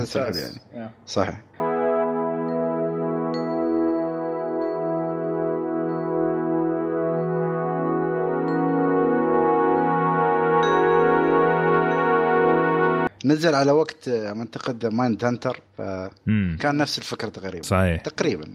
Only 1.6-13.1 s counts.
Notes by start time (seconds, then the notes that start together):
Already playing: E3 B3 E4 G#4
2.05 E3 B3
2.48 A#4
2.89 F#4
3.34 B4
7.21 E3
7.57 C#4
8.07 A#4
8.48 A#4
10.63 G#4
12.88 B3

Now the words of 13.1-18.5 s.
نزل على وقت آه، ما اعتقد Mindhunter فكان. نفس الفكرة تقريبا. صحيح. تقريبا.